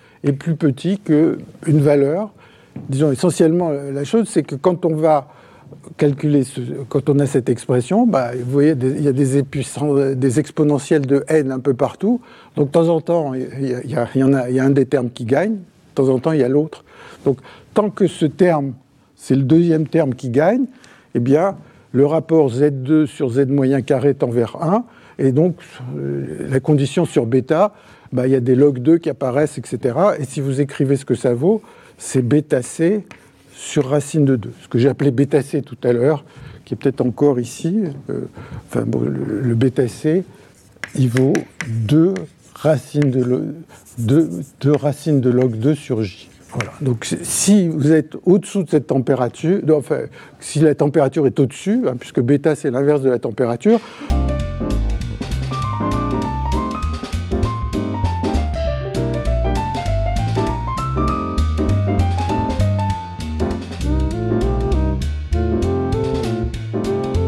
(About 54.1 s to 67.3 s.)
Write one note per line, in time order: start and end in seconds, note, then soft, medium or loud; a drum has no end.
54.10 54.38 C2 medium
54.10 54.27 F3 medium
54.10 54.28 G#3 medium
54.10 54.28 C4 medium
54.10 54.28 D4 medium
54.10 54.29 F5 medium
54.28 54.97 D5 medium
54.28 ride soft
54.39 54.69 F1 medium
54.39 ride medium
54.60 54.70 F3 medium
54.60 54.70 G#3 medium
54.60 54.70 C4 medium
54.60 54.70 D4 medium
54.69 54.99 G#1 medium
54.69 hi-hat pedal medium
54.69 ride medium
54.90 ride soft
55.00 55.10 A#1 medium
55.00 ride medium
55.10 55.20 G#1 medium
55.20 55.30 F1 medium
55.20 snare medium
55.31 55.60 C2 medium
55.31 hi-hat pedal medium
55.31 ride medium
55.42 snare soft
55.51 55.61 D6 medium
55.51 snare soft
55.61 55.90 G#1 medium
55.61 55.72 C6 medium
55.61 ride medium
55.73 55.82 A#5 medium
55.80 56.09 F3 medium
55.80 56.09 G#3 medium
55.80 56.09 C4 medium
55.80 56.09 D4 medium
55.80 55.92 C6 medium
55.91 56.21 A#1 medium
55.91 56.11 D6 medium
55.91 hi-hat pedal medium
55.91 ride medium
56.11 56.21 G3 medium
56.11 56.22 A3 medium
56.11 56.22 C4 medium
56.11 56.22 D4 medium
56.11 56.23 A#5 medium
56.11 ride soft
56.22 56.52 C2 medium
56.22 56.42 A5 medium
56.22 ride medium
56.46 56.54 A#5 loud
56.52 56.81 D2 medium
56.52 56.70 G3 medium
56.52 56.70 A3 medium
56.52 56.70 C4 medium
56.52 56.70 D#4 medium
56.52 56.55 B5 medium
56.52 hi-hat pedal medium
56.52 ride medium
56.57 56.73 C6 medium
56.71 57.01 D#6 loud
56.71 ride soft
56.82 57.00 D#2 medium
56.82 ride medium
56.93 snare soft
57.02 muted upright bass stroke soft
57.02 snare soft
57.12 57.42 F2 medium
57.12 hi-hat pedal medium
57.12 ride medium
57.31 57.42 G3 medium
57.31 57.42 A3 medium
57.31 57.42 C4 medium
57.31 57.42 F4 medium
57.31 kick medium
57.31 ride soft
57.42 57.72 A2 medium
57.42 57.90 C6 medium
57.42 snare soft
57.42 ride medium
57.62 kick medium
57.73 58.02 G2 medium
57.73 57.91 G3 medium
57.73 57.91 A3 medium
57.73 57.92 C4 medium
57.73 57.91 D#4 medium
57.73 hi-hat pedal medium
57.73 ride medium
57.94 58.04 A#5 medium
58.03 58.33 F2 medium
58.03 58.23 A5 medium
58.03 snare soft
58.23 58.34 G3 medium
58.23 58.34 A3 medium
58.23 58.34 C4 medium
58.23 58.34 D#4 medium
58.23 58.35 G5 medium
58.23 snare medium
58.33 58.63 D2 medium
58.33 58.54 F5 medium
58.33 snare medium
58.33 hi-hat pedal medium
58.53 58.65 E5 medium
58.53 kick medium
58.53 crash medium
58.64 58.94 C2 medium
58.64 58.85 D5 medium
58.81 58.82 F#4 soft
58.85 58.95 G4 medium
58.94 59.24 B1 medium
58.94 59.12 G3 medium
58.94 59.13 A#3 medium
58.94 59.13 D4 medium
58.94 59.13 E4 medium
58.94 59.15 A#4 medium
58.94 hi-hat pedal medium
58.94 ride medium
59.14 59.25 D5 medium
59.14 ride soft
59.25 59.54 A#1 medium
59.25 59.45 E5 medium
59.25 ride medium
59.45 59.55 G3 medium
59.45 59.55 A#3 medium
59.45 59.55 D4 medium
59.45 59.55 G4 medium
59.45 59.55 G5 loud
59.55 59.85 F1 medium
59.55 59.75 A5 loud
59.55 hi-hat pedal soft
59.55 ride medium
59.74 59.87 F5 loud
59.74 snare medium
59.74 ride soft
59.85 60.15 G1 medium
59.85 60.06 E5 medium
59.85 ride medium
60.06 60.17 F5 medium
60.16 60.46 A1 loud
60.16 60.36 G5 medium
60.16 hi-hat pedal medium
60.16 ride medium
60.27 snare soft
60.35 60.46 G3 medium
60.35 60.47 A#3 medium
60.35 60.46 D4 medium
60.35 60.47 E4 medium
60.35 60.47 A5 loud
60.35 snare soft
60.35 ride soft
60.46 60.76 A#1 medium
60.46 60.67 A#5 medium
60.46 ride medium
60.67 60.78 C6 loud
60.77 61.06 C2 loud
60.77 60.97 E6 loud
60.77 hi-hat pedal medium
60.77 ride medium
60.96 61.36 G3 medium
60.96 61.36 A3 medium
60.96 61.36 C4 medium
60.96 61.36 D#4 medium
60.96 61.08 D6 loud
61.07 61.37 F2 medium
61.07 61.20 D#6 loud
61.07 ride medium
61.37 61.67 D#2 medium
61.37 hi-hat pedal medium
61.37 ride medium
61.58 61.68 G3 medium
61.58 61.68 A3 medium
61.58 61.68 C4 medium
61.58 61.68 D#4 medium
61.58 ride soft
61.67 61.97 G2 medium
61.67 61.88 D#5 medium
61.67 ride medium
61.87 61.97 G3 medium
61.87 61.98 A3 medium
61.87 61.98 C4 medium
61.87 61.98 D#4 medium
61.87 61.99 F5 loud
61.98 62.27 F2 loud
61.98 62.18 G5 medium
61.98 hi-hat pedal medium
61.98 ride medium
62.10 snare soft
62.18 62.29 G#5 loud
62.18 snare soft
62.18 ride medium
62.28 62.39 A2 loud
62.28 62.46 G3 medium
62.28 62.46 A3 medium
62.28 62.47 C4 medium
62.28 62.47 D#4 medium
62.28 62.48 A5 loud
62.28 ride medium
62.37 62.48 F2 medium
62.48 62.58 D#2 medium
62.48 62.59 C5 medium
62.48 snare medium
62.58 62.88 G2 loud
62.58 62.79 D#5 medium
62.58 hi-hat pedal medium
62.58 ride medium
62.79 63.41 A5 medium
62.79 ride soft
62.88 63.18 F2 medium
62.88 ride medium
63.19 63.49 D#2 loud
63.19 hi-hat pedal medium
63.19 ride medium
63.39 63.50 F2 medium
63.39 63.50 G3 medium
63.39 63.50 A3 medium
63.39 63.50 C4 medium
63.39 63.50 F4 medium
63.39 ride soft
63.50 63.79 F2 medium
63.50 ride medium
63.61 snare soft
63.71 snare soft
63.80 64.10 C2 medium
63.80 64.14 G2 medium
63.80 64.15 D#4 medium
63.80 hi-hat pedal medium
63.80 ride medium
64.00 ride soft
64.11 64.40 A1 medium
64.11 64.45 A2 medium
64.11 64.45 F4 medium
64.11 ride medium
64.30 64.69 G3 medium
64.30 64.70 A3 medium
64.30 64.70 C4 medium
64.30 64.70 D#4 medium
64.30 64.70 F4 medium
64.41 64.70 A#1 medium
64.41 64.75 C3 medium
64.41 64.76 G4 medium
64.41 hi-hat pedal soft
64.41 ride medium
64.60 ride soft
64.71 65.00 C2 medium
64.71 64.92 G2 medium
64.71 64.92 D#4 medium
64.71 ride medium
65.00 65.31 D2 medium
65.00 hi-hat pedal medium
65.00 ride medium
65.31 65.61 D#2 medium
65.31 65.65 A2 medium
65.31 65.66 F4 medium
65.31 ride medium
65.51 65.91 G3 medium
65.51 65.91 A3 medium
65.51 65.91 C4 medium
65.51 65.91 D#4 medium
65.51 65.91 F4 medium
65.62 65.91 F2 medium
65.62 65.95 C3 medium
65.62 65.96 G4 medium
65.62 hi-hat pedal medium
65.62 ride medium
65.92 66.03 A2 medium
65.92 66.25 C3 medium
65.92 66.27 A4 medium
65.92 ride medium
66.02 66.11 F2 medium
66.02 snare soft
66.12 66.22 D#2 medium
66.12 snare soft
66.22 66.43 A2 medium
66.22 66.52 A#2 medium
66.22 66.44 F4 medium
66.22 snare soft
66.22 hi-hat pedal medium
66.22 ride medium
66.43 kick medium
66.53 66.83 A2 medium
66.53 ride medium
66.73 67.13 G3 medium
66.73 67.13 A3 medium
66.73 67.13 C4 medium
66.73 67.13 D#4 medium
66.73 67.13 F4 medium
66.84 67.02 G2 medium
66.84 67.16 C3 medium
66.84 67.18 G4 medium
66.84 hi-hat pedal medium
66.84 ride medium
67.03 muted upright bass stroke soft
67.03 ride soft
67.14 67.28 F2 medium
67.14 67.28 C3 medium
67.14 67.28 A4 medium
67.14 ride medium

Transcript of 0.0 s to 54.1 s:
est plus petit qu'une valeur disons essentiellement, la chose, c'est que quand on va calculer, ce, quand on a cette expression, bah, vous voyez, il y a des, des, exponentielles de n un peu partout. Donc de temps en temps, il y, a, il y a un des termes qui gagne, de temps en temps, il y a l'autre. Donc tant que ce terme, c'est le deuxième terme qui gagne, eh bien, le rapport z2 sur z moyen carré tend vers 1, et donc euh, la condition sur bêta, bah, il y a des log 2 qui apparaissent, etc. Et si vous écrivez ce que ça vaut, c'est bêta c sur racine de 2. Ce que j'ai appelé bêta c tout à l'heure, qui est peut-être encore ici. Euh, enfin, bon, le, bêta c, il vaut 2 racines de, 2, 2 racines de log 2 sur j. Donc si vous êtes au-dessous de cette température, enfin, si la température est au-dessus, hein, puisque bêta c'est l'inverse de la température,